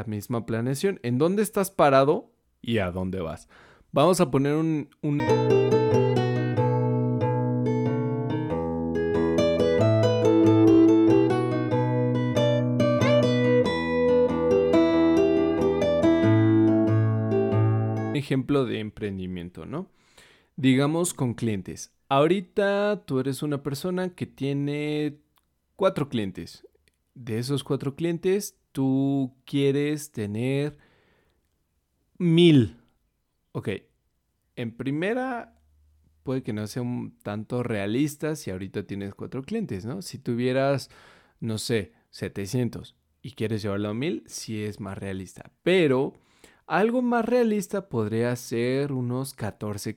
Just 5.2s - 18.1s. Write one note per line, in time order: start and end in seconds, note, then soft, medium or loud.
5.20 5.70 D#4 medium
5.27 5.89 B2 medium
5.27 5.50 A4 loud
5.50 5.71 G4 medium
5.71 5.90 D#4 soft
5.71 5.93 A4 loud
5.91 6.56 B2 medium
5.91 6.15 G4 medium
6.16 6.51 F#4 loud
6.36 8.48 D#4 medium
6.57 7.20 B2 medium
6.57 7.65 A4 medium
7.21 8.47 B2 medium
7.66 8.48 A4 soft
7.86 8.29 C#3 medium
8.30 8.51 D#3 medium
8.50 9.13 E2 medium
8.95 9.57 G#4 soft
9.14 9.79 E2 medium
9.14 9.36 B4 medium
9.38 9.59 D5 loud
9.59 9.77 G#4 medium
9.59 9.80 B4 loud
9.78 10.42 A2 medium
9.78 10.01 E5 medium
10.03 10.23 B4 loud
10.22 10.86 E4 soft
10.22 10.45 A4 loud
10.43 11.08 A2 medium
10.43 10.66 A4 loud
10.67 10.87 G4 loud
10.88 11.06 E4 soft
10.88 11.09 A4 loud
11.07 11.70 B2 medium
11.07 11.29 G4 loud
11.30 11.65 F#4 loud
11.51 12.78 D#4 medium
11.71 12.34 B2 medium
11.71 12.13 B4 medium
12.15 12.36 B4 medium
12.35 12.99 B2 medium
12.35 12.58 D5 loud
12.80 13.43 D#4 medium
12.80 13.00 D5 loud
13.00 13.62 B2 medium
13.00 13.22 D5 loud
13.23 13.58 B4 loud
13.44 13.62 D#4 medium
13.64 14.27 E2 medium
13.64 14.51 B4 loud
14.08 14.28 D4 soft
14.28 14.92 E2 medium
14.28 14.72 D4 soft
14.51 14.72 G4 medium
14.73 15.35 D4 soft
14.73 15.15 E4 loud
14.93 15.56 E2 medium
15.17 15.59 G4 loud
15.37 16.01 D4 soft
15.57 16.22 E2 medium
15.57 15.81 G4 medium
15.81 16.02 D5 medium
16.02 16.20 D4 soft
16.02 16.66 E4 loud
16.22 16.86 A2 medium
16.22 18.14 A3 medium
16.22 16.66 C#4 soft
16.67 18.14 C#4 soft
16.87 17.50 A2 medium
16.87 17.95 C#5 soft
17.31 18.14 G4 soft
17.52 18.14 A2 medium
17.97 18.14 C#5 soft